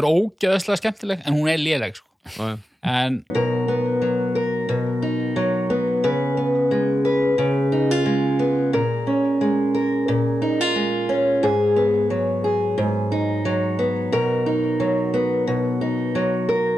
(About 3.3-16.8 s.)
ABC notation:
X:1
M:4/4
L:1/16
Q:"Swing 16ths" 1/4=89
K:Blyd
V:1 name="Steel-string acoustic guitar"
[B,,A]2 B,2 F,2 A2 B,,2 D2 F,2 B,2 | [C,B]2 B,2 G,2 B2 C,2 D E G,2 B,2 | [A,,A]2 C2 G,2 A2 A,,2 D E G,2 C2 | [G,,G]2 B,2 F,2 G2 G,,2 D2 F,2 B,2 |
[B,,A]2 D2 F,2 B,2 B,,2 D2 F,2 A2 |]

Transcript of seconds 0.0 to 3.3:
er ógeðslega skemmtileg en hún er léleg sko. Já, já. en